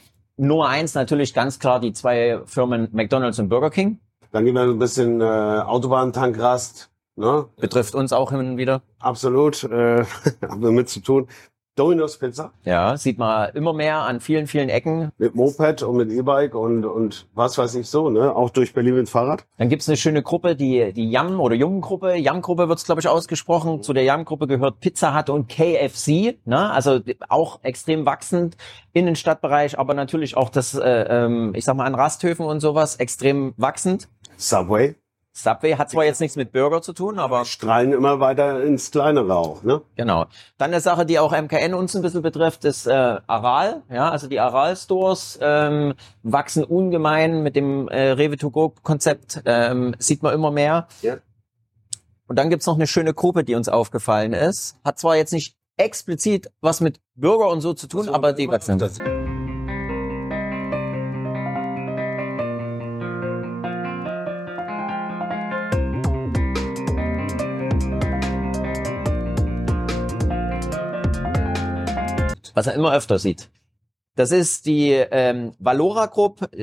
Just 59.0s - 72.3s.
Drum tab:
HH |----------------|----------------|----------------|----------------|
SD |----------------|----------------|----------------|----------------|
BD |----------------|----------------|----------------|----------------|

HH |x--x--x---xx---x|x---x-x-x--x-xx-|x--x--x---xx---x|x---x-x-x--x-xxx|
SD |--------o-------|------r-o-------|--------o-------|------r-o--o----|
BD |o--o--o----o----|---o--o---------|o--o--o----o----|---o--o-------o-|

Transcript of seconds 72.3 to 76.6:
Was er immer öfter sieht. Das ist die ähm, Valora Group.